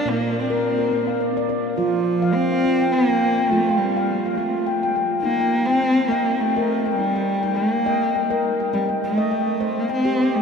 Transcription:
Already playing: D4 D5
0.05 A#2 A#3
0.10 A#3
0.21 C5
0.39 C4
0.50 A#4
0.79 A#4
0.92 A#3
1.07 F5
1.20 D5
1.37 D5
1.49 D5
1.78 F3 F4
2.22 F5
2.33 C4
2.52 F5
2.65 F4
2.81 G5
2.92 A#3 G5
3.10 G5
3.23 G5
3.49 F3 A3 F4
3.69 G5
3.77 G3
3.97 F5
4.26 F5
4.35 A3 F4
4.67 G5
4.83 G5
4.96 G5
5.22 A#3 D#4
5.40 G5
5.65 C4
5.70 G5
5.82 G5
6.08 A#3 D#5 G5
6.40 A3 G5
6.56 A#4 D#5
6.86 G5
6.95 G3 D#4
7.15 G5
7.43 G5
7.55 A#3 G5
7.86 D#5 G5
8.15 G5
8.30 A#4 D#5
8.60 G5
8.73 G3 C4
8.89 G5
9.04 A3
9.18 D#5
9.31 G5
9.60 C5 D#5
9.79 A#3
9.89 C4 G5
10.05 G4 C5
10.35 A3 G5

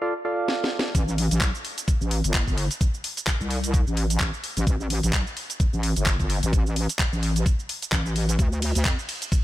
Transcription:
0.02 F4 A4 D5 F5
0.25 F4 A4 D5 F5
0.48 snare
0.64 snare
0.79 snare
0.95 A1, kick, closed hi-hat, cabasa
1.08 cabasa
1.18 open hi-hat
1.31 A1, closed hi-hat, cabasa
1.41 C2, kick, clap, closed hi-hat, cabasa
1.55 cabasa
1.65 open hi-hat
1.78 closed hi-hat, cabasa
1.88 kick, closed hi-hat, cabasa
2.01 A1, cabasa
2.11 open hi-hat
2.24 G1, closed hi-hat, cabasa
2.34 kick, clap, closed hi-hat, cabasa
2.48 kick, cabasa
2.58 open hi-hat
2.71 closed hi-hat, cabasa
2.81 kick, closed hi-hat, cabasa
2.94 cabasa
3.04 open hi-hat
3.17 closed hi-hat, cabasa
3.27 kick, clap, closed hi-hat, cabasa
3.41 C2, cabasa
3.51 open hi-hat
3.64 closed hi-hat, cabasa
3.74 kick, closed hi-hat, cabasa
3.87 A1, cabasa
3.97 open hi-hat
4.10 closed hi-hat, cabasa
4.20 A1, kick, clap, closed hi-hat, cabasa
4.34 cabasa
4.44 open hi-hat
4.57 A1, closed hi-hat, cabasa
4.67 A1, kick, closed hi-hat, cabasa
4.80 cabasa
4.90 open hi-hat
5.03 A1, closed hi-hat, cabasa
5.13 C2, kick, clap, closed hi-hat, cabasa
5.27 cabasa
5.37 open hi-hat
5.50 closed hi-hat, cabasa
5.60 kick, closed hi-hat, cabasa
5.73 A1, cabasa
5.83 open hi-hat
5.96 G1, closed hi-hat, cabasa
6.06 kick, clap, closed hi-hat, cabasa
6.20 kick, cabasa
6.30 open hi-hat
6.43 A1, closed hi-hat, cabasa
6.53 kick, closed hi-hat, cabasa
6.66 cabasa
6.76 open hi-hat
6.89 closed hi-hat, cabasa
6.99 kick, clap, closed hi-hat, cabasa
7.13 A1, cabasa
7.23 open hi-hat
7.36 closed hi-hat, cabasa
7.46 kick, closed hi-hat, cabasa
7.59 cabasa
7.69 open hi-hat
7.82 closed hi-hat, cabasa
7.92 A1, kick, clap, closed hi-hat, cabasa
8.06 cabasa
8.16 open hi-hat
8.29 closed hi-hat, cabasa
8.39 D2, kick, closed hi-hat, cabasa
8.52 cabasa
8.62 open hi-hat, ride
8.75 D2, closed hi-hat, cabasa
8.85 F2, kick, clap, closed hi-hat, cabasa
8.99 cabasa
9.09 open hi-hat, ride
9.22 closed hi-hat, cabasa
9.32 kick, closed hi-hat, cabasa

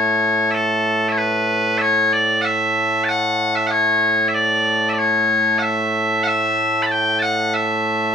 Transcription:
Already playing: A2 A3 C#5
0.51 A4 E5
1.09 C#5 E5
1.18 B4
1.78 C#5 E5
2.13 D5
2.41 E5 F#5
3.04 A5
3.09 F#5
3.56 E5
3.67 C#5 F#5
4.28 E5
4.34 D5
4.89 E5
4.93 D5
4.99 C#5
5.59 E5 F#5
6.24 E5 F#5
6.83 A5 B5
6.91 G5
7.19 F#5 A5
7.54 E5

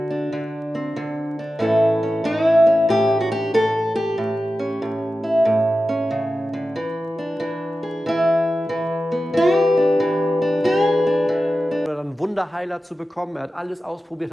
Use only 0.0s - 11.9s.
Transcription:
Already playing: D3 F#4
0.10 D4
0.32 D3
0.75 C4
0.96 D3
1.39 D4
1.59 A2 E3 C#4 E4 A4
2.03 C#4
2.24 A2 D#4
2.45 E4
2.66 C#4
2.89 A2 G4
3.10 D#4
3.21 D4 F#4
3.32 G4
3.54 A2 A4
3.95 G4
4.18 A2
4.59 C#4
4.82 A2
5.24 E4
5.45 A2
5.89 C#4
6.11 C#3
6.53 D3
6.76 E3
7.18 D4
7.40 E3
7.83 G#4
8.06 E3 E4
8.69 E3
9.12 B3
9.34 E3 G4
9.77 D4
10.00 E3
10.42 D4
10.64 E3 G4
10.83 G#4
11.07 D4
11.29 E3
11.71 D4

